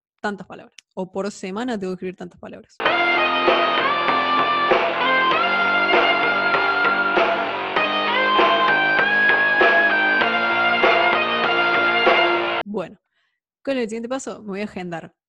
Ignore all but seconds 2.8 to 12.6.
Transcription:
<<
  \new Staff \with { instrumentName = "Lead electric guitar" } { \time 4/4 \key bes \major \tempo 4 = 98 f''8 ees''4 d''4. r8 c''8 | f''2.~ f''8 r8 | ees''8 c''4 g''8 aes''4. g''8 | f''4. ees''8 f''4. r8 | }
  \new Staff \with { instrumentName = "Distorted electric guitar" } { \clef bass \time 4/4 \key bes \major <f, c f>8 <c f>8 <f, c f>8 <c f>8 <f, c f>8 <c f>8 <f, c f>8 <c f>8 | <g, d g>8 <d g>8 <g, d g>8 <d g>8 <g, d g>8 <d g>8 <g, d g>8 <d g>8 | <aes, ees aes>8 <ees aes>8 <aes, ees aes>8 <ees aes>8 <aes, ees aes>8 <ees aes>8 <aes, ees aes>8 <ees aes>8 | <bes, f bes>8 <f bes>8 <bes, f bes>8 <f bes>8 <bes, f bes>8 <f bes>8 <bes, f bes>8 <f bes>8 | }
  \new Staff \with { instrumentName = "Fingered electric bass" } { \clef bass \time 4/4 \key bes \major f,,8 f,,8 f,,8 c,8 f,,8 f,,8 f,,4 | g,,8 g,8 g,,8 g,,8 g,,8 g,,8 f,,8 f,,8 | aes,,8 aes,,8 aes,,8 ees,8 aes,,8 aes,,8 aes,,4 | bes,,8 bes,8 bes,,8 bes,,8 bes,,8 bes,,8 g,,8 g,,8 | }
  \new DrumStaff \with { instrumentName = "Drums" } \drummode { \time 4/4 <hho bd>4 <hho sn>8 bd8 <hho bd>8 bd8 <hho sn>4 | <hho bd>4 <hho sn>8 bd8 <hho bd>8 bd8 <hho sn>4 | <hho bd>4 <hho sn>8 bd8 <hho bd>8 bd8 <hho sn>4 | <hho bd>4 <hho sn>8 bd8 <hho bd>8 bd8 <hho sn>4 | }
>>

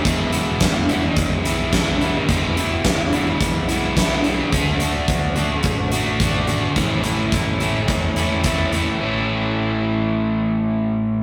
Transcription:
<<
  \new Staff \with { instrumentName = "Overdriven electric guitar" } { \time 4/4 \key a \major \tempo 4 = 107 <e, b, e gis b e'>8 <e gis b e'>4 <e gis b e'>4 <e gis b e'>8 <e gis b e'>8 <e gis b e'>8 | <e, b, e gis b e'>8 <e gis b e'>4 <e gis b e'>4 <e gis b e'>8 <e gis b e'>8 <e gis b e'>8 | <d a d' fis'>8 <a d' fis'>4 <a d' fis'>4 <a d' fis'>8 <d a d' fis'>8 <a d' fis'>8 | <a, e a cis' e'>8 <a cis' e'>4 <a cis' e'>4 <a cis' e'>8 <e a cis' e'>8 <a cis' e'>8 |
<a, e a cis' e'>1 | }
  \new Staff \with { instrumentName = "Fingered electric bass" } { \clef bass \time 4/4 \key a \major e,,4 e,,4 b,,2 | e,,4 e,,4 b,,2 | d,4 d,4 a,,2 | a,,4 a,,4 e,2 |
a,,1 | }
  \new DrumStaff \with { instrumentName = "Drums" } \drummode { \time 4/4 <hh bd>8 hh8 <hh bd sn>8 hh8 <hh bd>8 hh8 <hh bd sn>8 hh8 | <hh bd>8 hh8 <hh bd sn>8 hh8 <hh bd>8 hh8 <hh bd sn>8 hh8 | <hh bd>8 hh8 <hh bd>8 hh8 <hh bd>8 hh8 <hh bd>8 hh8 | <hh bd>8 hh8 <hh bd>8 hh8 <hh bd>8 hh8 <hh bd>8 hh8 |
r4 r4 r4 r4 | }
>>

